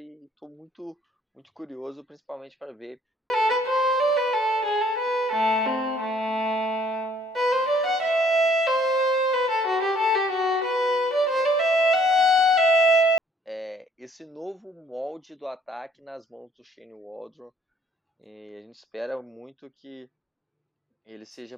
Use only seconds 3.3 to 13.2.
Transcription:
\new Staff \with { instrumentName = "Violin" } { \time 3/4 \key a \minor \tempo 4 = 92 a'16 b'16 c''8 d''16 b'16 a'8 gis'16 a'16 b'8 | <a a'>8 c'8 a4. r8 | \key e \minor b'16 c''16 d''16 fis''16 e''4 c''4 | b'16 a'16 fis'16 g'16 a'16 g'16 fis'8 b'8. d''16 |
c''16 d''16 e''8 fis''4 e''4 | }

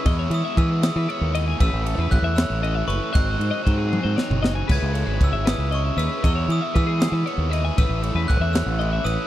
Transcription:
<<
  \new Staff \with { instrumentName = "Glockenspiel" } { \time 6/8 \key e \major \tempo 4. = 78 e'''8 dis'''8 e'''8 dis'''4 r8 | e'''4 fis'''8 e'''4 cis'''8 | fis'''4. r4. | gis'''4 e'''8 dis'''8 cis'''8 e'''8 |
e'''8 dis'''8 e'''8 dis'''4 r8 | e'''4 fis'''8 e'''4 dis'''8 | }
  \new Staff \with { instrumentName = "Clean electric guitar" } { \time 6/8 \key e \major dis''16 cis''8 e''16 b'16 gis'8 b'16 cis''8 dis''16 gis''16 | b'8 a'16 b'8 e''16 cis''8 dis''16 e''16 b'8 | dis''16 bis'8 dis''16 bis'16 gis'8 bis'16 cis''8 dis''16 gis''16 | b'8 a'16 b'8 e''16 b'8 dis''16 e''16 b'8 |
dis''16 cis''8 e''16 b'16 gis'8 b'16 cis''8 dis''16 gis''16 | b'8 a'16 b'8 e''16 cis''8 dis''16 e''16 b'8 | }
  \new Staff \with { instrumentName = "Overdriven electric guitar" } { \time 6/8 \key e \major <e gis b e'>8 <gis b e'>8 <e gis b e'>8 <gis b e'>8 <e gis b e'>8 <gis b e'>8 | <a, e a cis' e'>8 <a cis' e'>8 <e a cis' e'>8 <a cis' e'>8 <e a cis' e'>8 <a cis' e'>8 | <gis, dis fis bis dis'>8 <fis bis dis'>8 <dis fis bis dis'>8 <fis bis dis'>8 <dis fis bis dis'>8 <fis bis dis'>8 | <cis gis cis' e'>8 <gis cis' e'>8 <cis gis cis' e'>8 <gis cis' e'>8 <cis gis cis' e'>8 <gis cis' e'>8 |
<e gis b e'>8 <gis b e'>8 <e gis b e'>8 <gis b e'>8 <e gis b e'>8 <gis b e'>8 | <a, e a cis' e'>8 <a cis' e'>8 <e a cis' e'>8 <a cis' e'>8 <e a cis' e'>8 <a cis' e'>8 | }
  \new Staff \with { instrumentName = "Fingered electric bass" } { \clef bass \time 6/8 \key e \major e,8 e16 r16 e8. e16 r16 dis,8. | a,,16 a,,8 e,16 a,,16 e,8 a,,8. fis,,16 r16 | gis,,8 gis,16 r16 gis,8. gis,16 r16 fis,,8. | cis,16 cis,8 gis,,16 cis,16 gis,,8 cis,8. dis,16 r16 |
e,8 e16 r16 e8. e16 r16 dis,8. | a,,16 a,,8 e,16 a,,16 e,8 a,,8. a,,16 r16 | }
  \new DrumStaff \with { instrumentName = "Drums" } \drummode { \time 6/8 <bd cymr>8 cymr8 <bd cymr>8 <cymr sn>8 cymr8 cymr8 | <bd cymr>8 cymr8 <bd cymr>8 <cymr sn>8 cymr8 cymr8 | <bd cymr>8 cymr8 <bd cymr>8 tommh8 sn16 toml16 sn8 | <cymc bd>8 cymr8 <bd cymr>8 <cymr sn>8 cymr8 cymr8 |
<bd cymr>8 cymr8 <bd cymr>8 <cymr sn>8 cymr8 cymr8 | <bd cymr>8 cymr8 <bd cymr>8 <cymr sn>8 cymr8 cymr8 | }
>>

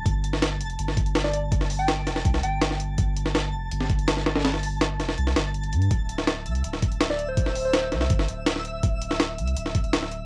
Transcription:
<<
  \new Staff \with { instrumentName = "Synth texture" } { \time 4/4 \key g \dorian \tempo 4 = 164 <a'' a'''>1~ | <a'' a'''>1~ | <a'' a'''>1~ | <a'' a'''>1 |
<e'' e'''>1~ | <e'' e'''>1~ | <e'' e'''>1 | }
  \new Staff \with { instrumentName = "Soft synth lead" } { \time 4/4 \key g \dorian r2. r16 d''16 d''16 r16 | r8. g''4. r16 g''8. r8. | r1 | r1 |
r2. r16 d''16 d''16 c''16~ | c''8. c''4 r2 r16 | r1 | }
  \new Staff \with { instrumentName = "Sub bass" } { \clef bass \time 4/4 \key g \dorian g,,4. f,,8 g,,2~ | g,,4. f,,8 c,8 g,,4. | g,,4. f,,8 g,,2~ | g,,4. f,,8 c,8 g,,4 g,8 |
d,,4. c,8 d,,2~ | d,,4. c,8 g,,8 d,,4. | d,,4. c,8 d,,2 | }
  \new DrumStaff \with { instrumentName = "Drums" } \drummode { \time 4/4 <hh bd>8 hh16 sn16 <hh sn>8 hh16 hh16 hh16 sn16 <hh bd>16 hh16 <hh sn>16 sn16 hh8 | <hh bd>16 sn16 hho8 <hh sn>8 <hh sn>16 sn16 <hh bd>16 sn16 hh8 <hh sn>16 sn16 hh8 | <hh bd>8 hh16 sn16 <hh sn>4 hh16 sn16 <hh bd>16 hh16 <hh sn>16 sn16 <hh sn>16 <hh sn>16 | <hh sn>16 sn16 hho8 <hh sn>8 <hh sn>16 sn16 hh16 sn16 <hh sn>8 hh16 hh16 hh16 hh16 |
<hh bd>8 hh16 sn16 <hh sn>8 hh16 hh16 hh16 sn16 <hh bd>16 hh16 <hh sn>16 sn16 hh8 | <hh bd>16 sn16 hho8 <hh sn>8 <hh sn>16 sn16 <hh bd>16 sn16 hh8 <hh sn>16 sn16 hh8 | <hh bd>8 hh16 sn16 <hh sn>8 hh16 hh16 hh16 sn16 <hh bd>16 hh16 <hh sn>16 sn16 hh8 | }
>>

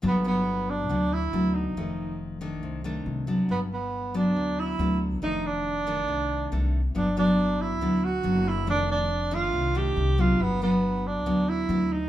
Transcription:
<<
  \new Staff \with { instrumentName = "Tenor saxophone" } { \time 4/4 \key g \major \tempo 4 = 139 b8 b4 d'4 e'4 ees'8~ | ees'4 r2. | b8 b4 d'4 e'4 r8 | ees'8 d'2. r8 |
d'8 d'4 e'4 fis'4 e'8 | d'8 d'4 f'4 g'4 f'8 | b8 b4 d'4 e'4 ees'8 | }
  \new Staff \with { instrumentName = "Nylon-string guitar" } { \time 4/4 \key g \major << { <fis b d'>8 <fis b d'>4. <fis b d'>8 r8 <fis b d'>4 | <ees a>4. <ees a d'>4 <ees a d'>4 <fis b d'>8~ | <fis b d'>8 r4 <fis b d'>4. <fis b d'>4 | <ees a d'>4. <ees a d'>4. <ees a d'>8 r8 |
<fis b d'>8 <fis b d'>4. <fis b d'>8 r8 <fis b d'>8 r8 | <ees a d'>4 r8 <ees a d'>4 <ees a d'>4 <fis b d'>8~ | <fis b d'>8 <fis b d'>4. <fis b d'>4 <fis b d'>8 r8 | } \\ { g,2 d2 | f,2 c2 | g,2 d2 | f,2 c2 |
g,2 d2 | f,2 c2 | g,2 d2 | } >> }
  \new Staff \with { instrumentName = "Upright bass" } { \clef bass \time 4/4 \key g \major g,,2 d,4 d,4 | f,,2 c,4 c,4 | g,,2 d,4 d,4 | f,,2 c,4 c,4 |
g,,2 d,4 fis,,4 | f,,2 c,4 c,4 | g,,2 d,4 d,4 | }
>>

